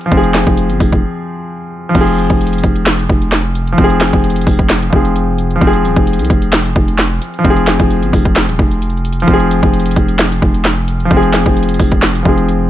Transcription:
Already playing: F3 C4 G#4
0.01 closed hi-hat
0.06 F3
0.12 F1 C4, kick, closed hi-hat
0.17 G#4
0.24 closed hi-hat
0.34 snare, clap, closed hi-hat
0.47 F1, kick, closed hi-hat
0.57 closed hi-hat
0.70 G1, closed hi-hat
0.80 F1, kick, open hi-hat
0.92 F1, kick, closed hi-hat
1.89 F3
1.95 F1 C4, kick, closed hi-hat, crash
2.01 G#4
2.07 closed hi-hat
2.18 closed hi-hat
2.30 F1, kick, closed hi-hat
2.41 closed hi-hat
2.47 closed hi-hat
2.53 closed hi-hat
2.58 closed hi-hat
2.64 F1, kick, closed hi-hat
2.76 closed hi-hat
2.86 snare, clap, closed hi-hat
2.99 closed hi-hat
3.09 F1, kick
3.22 closed hi-hat
3.32 snare, clap, closed hi-hat
3.55 closed hi-hat
3.67 closed hi-hat
3.72 F3
3.78 F1 C4, kick, closed hi-hat
3.84 G#4
3.90 closed hi-hat
4.01 snare, clap, closed hi-hat
4.13 F1, kick, closed hi-hat
4.24 closed hi-hat
4.30 closed hi-hat
4.36 closed hi-hat
4.41 closed hi-hat
4.47 F1, kick, open hi-hat
4.59 kick, closed hi-hat
4.70 snare, clap, closed hi-hat
4.82 closed hi-hat
4.90 F1 F3 C4, kick
4.96 G#4
5.05 closed hi-hat
5.16 closed hi-hat
5.38 closed hi-hat
5.51 closed hi-hat
5.56 F3
5.61 F1 C4, kick, closed hi-hat
5.67 G#4
5.73 closed hi-hat
5.84 D#1, closed hi-hat
5.96 F1, kick, closed hi-hat
6.07 closed hi-hat
6.13 closed hi-hat
6.19 C2, closed hi-hat
6.25 closed hi-hat
6.30 F1, kick, closed hi-hat
6.42 closed hi-hat
6.53 snare, clap, closed hi-hat
6.66 closed hi-hat
6.76 F1, kick
6.88 closed hi-hat
6.99 snare, clap, closed hi-hat
7.22 closed hi-hat
7.34 closed hi-hat
7.39 F3
7.44 F1 C4, kick, closed hi-hat
7.50 G#4
7.56 closed hi-hat
7.67 snare, clap, closed hi-hat
7.79 F1, kick, closed hi-hat
7.90 closed hi-hat
8.02 G1, closed hi-hat
8.13 F1, kick, open hi-hat
8.25 kick, closed hi-hat
8.36 snare, clap, closed hi-hat
8.48 D#1, closed hi-hat
8.59 F1, kick
8.71 closed hi-hat
8.82 closed hi-hat
8.90 closed hi-hat
8.97 closed hi-hat
9.05 closed hi-hat
9.13 closed hi-hat
9.20 F3, closed hi-hat
9.28 F1 C4, kick, closed hi-hat
9.34 G#4
9.40 closed hi-hat
9.51 closed hi-hat
9.63 F1, kick, closed hi-hat
9.74 closed hi-hat
9.80 closed hi-hat
9.86 closed hi-hat
9.91 closed hi-hat
9.96 F1, kick, closed hi-hat
10.08 closed hi-hat
10.19 snare, clap, closed hi-hat
10.32 closed hi-hat
10.42 F1, kick
10.54 closed hi-hat
10.65 snare, clap, closed hi-hat
10.88 closed hi-hat
11.00 closed hi-hat
11.05 F3
11.11 F1 C4, kick, closed hi-hat
11.17 G#4
11.23 closed hi-hat
11.34 snare, clap, closed hi-hat
11.46 F1, kick, closed hi-hat
11.57 closed hi-hat
11.63 closed hi-hat
11.69 closed hi-hat
11.74 closed hi-hat
11.80 F1, kick, open hi-hat
11.92 kick, closed hi-hat
12.02 snare, clap, closed hi-hat
12.15 closed hi-hat
12.23 F1 F3 C4, kick
12.28 G#4
12.38 closed hi-hat
12.49 closed hi-hat

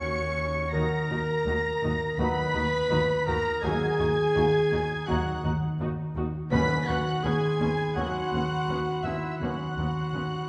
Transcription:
Already playing: D#2 C#4 D#4 F#4 C#5 C#6 F#6 G#6 C#7
0.02 D#3
0.37 D#4
0.72 D#2 D#3 F#3 D#4 F#4 A#4 A#5 A#6
1.09 D#2 D#3 D#4 F#4
1.45 D#2 D#3 D#4 F#4
1.82 D#2 D#4 F#4
2.17 D#2 D#3 F#3 D#4 F#4 B4 B5 B6
2.54 D#2 D#3 D#4 F#4
2.90 D#2 D#3 D#4 F#4
3.26 D#2 D#4 F#4 A#4 A#5 A#6
3.62 D#2 D#3 F#3 D#4 F#4 G#4 G#5 G#6
3.98 D#2 D#3 D#4 F#4
4.35 D#2 D#3 D#4 F#4
4.71 D#2 D#4 F#4
5.07 D#2 D#3 F#3 D#4 F#4 F#5 F#6
5.43 D#2 D#3 D#4 F#4
5.80 D#2 D#3 D#4 F#4
6.15 D#2 D#4 F#4
6.51 D#2 D#3 F#3 C#4 B4 B5 B6
6.88 D#2 D#3 C#4 F#4 B4 F#5 F#6
7.23 D#2 D#3 B3 C#4 G#4 G#5 C6 G#6
7.60 D#2 B3 C#4 D#4
7.95 D#2 D#3 F#3 B3 C#4 F#4 F#5 F#6
8.32 D#2 D#3 B3 C#4
8.68 D#2 D#3 B3 C#4
9.04 D#2 B3 C#4 D#4 E4 F#4 E5 E6
9.40 D#2 D#3 F#3 B3 C#4 F#4 F#5 F#6
9.76 D#2 D#3 B3 C#4
10.12 D#2 D#3 B3 C#4

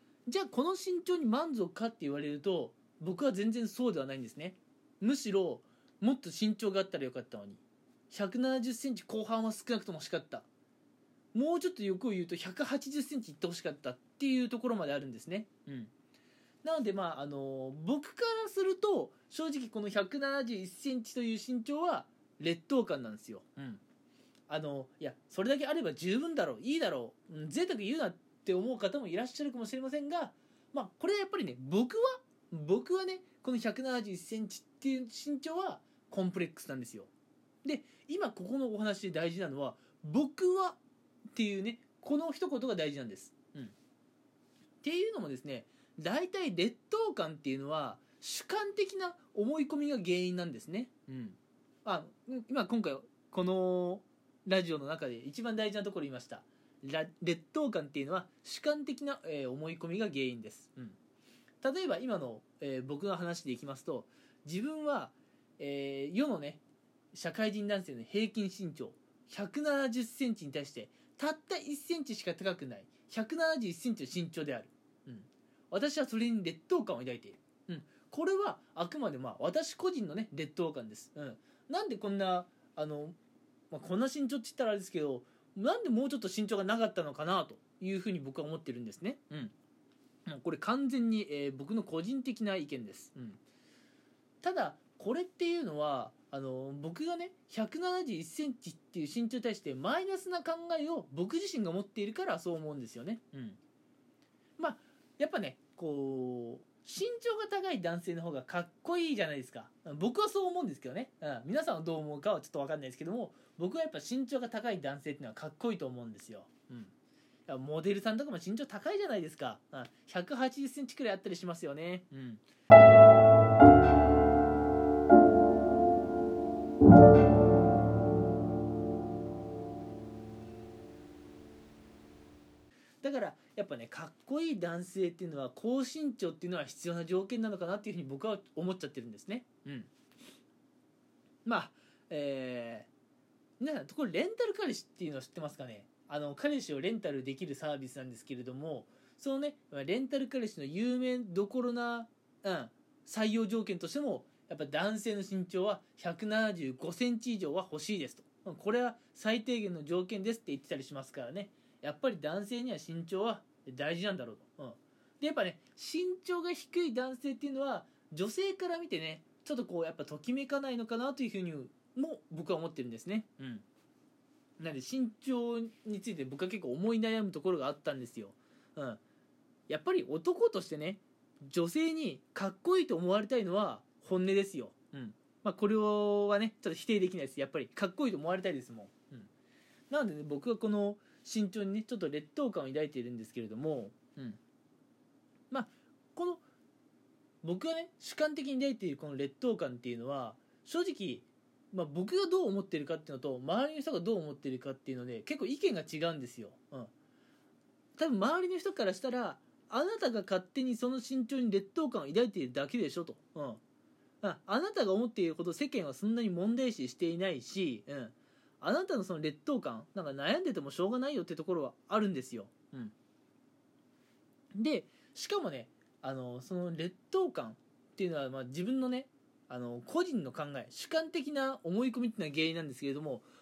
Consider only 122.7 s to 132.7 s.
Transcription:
Already playing: A2
122.71 E5
123.60 D2 F5
125.10 A3 D4 F4 F5
126.81 D2
126.85 A2 F3
126.92 D4 F5
126.97 A4
127.02 D5

